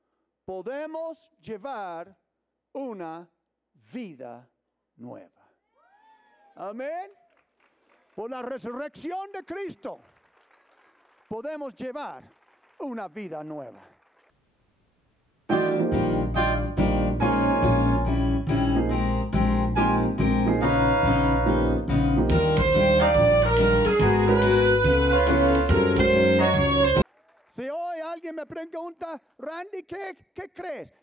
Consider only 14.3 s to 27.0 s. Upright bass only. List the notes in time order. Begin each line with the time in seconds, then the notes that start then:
15.91 A#1
16.77 A#1
17.62 A#1
18.47 A#1
19.32 A#1
20.18 A#1
21.03 A#1
21.88 A#1
22.30 D#2
23.15 A#1
23.85 muted upright bass stroke
23.99 G#1
24.84 C#2
25.69 F#2
26.53 C#2
26.96 B1